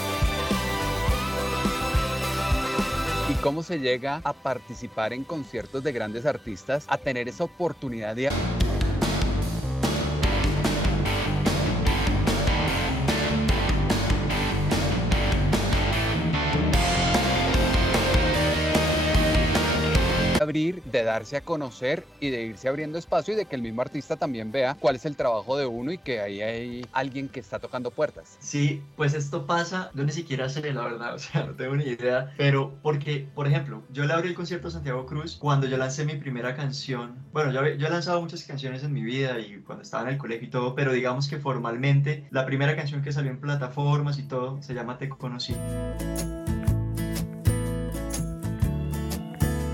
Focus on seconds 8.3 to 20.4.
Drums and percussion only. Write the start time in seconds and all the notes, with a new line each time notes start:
8.60 kick, open hi-hat
8.81 kick
9.01 snare, open hi-hat
9.22 kick
9.42 open hi-hat
9.83 snare, open hi-hat
10.23 kick, open hi-hat
10.44 kick, snare
10.64 snare, open hi-hat
10.85 kick
11.06 open hi-hat
11.46 snare, open hi-hat
11.87 kick, open hi-hat
12.07 kick
12.27 snare, open hi-hat
12.47 kick
12.68 open hi-hat
13.08 snare, open hi-hat
13.48 kick, open hi-hat
13.69 kick
13.90 snare, open hi-hat
14.10 kick
14.30 open hi-hat
14.71 snare, open hi-hat
15.12 kick, open hi-hat
15.32 kick
15.53 snare, open hi-hat
15.73 kick, snare
15.93 open hi-hat
16.33 high tom
16.53 floor tom
16.73 kick, crash
17.14 snare, open hi-hat
17.54 kick, open hi-hat
17.74 kick
17.94 snare, open hi-hat
18.14 kick
18.34 open hi-hat
18.74 snare, open hi-hat
19.15 kick, open hi-hat
19.35 kick
19.55 snare, open hi-hat
19.95 kick, open hi-hat
20.35 snare, open hi-hat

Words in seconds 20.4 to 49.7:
abrir, de darse a conocer y de irse abriendo espacio y de que el mismo artista también vea cuál es el trabajo de uno y que ahí hay alguien que está tocando puertas. Sí, pues esto pasa, yo ni siquiera sé la verdad, o sea, no tengo ni idea, pero porque, por ejemplo, yo le abrí el concierto a Santiago Cruz cuando yo lancé mi primera canción. Bueno, yo, yo he lanzado muchas canciones en mi vida y cuando estaba en el colegio y todo, pero digamos que formalmente la primera canción que salió en plataformas y todo se llama Te Conocí un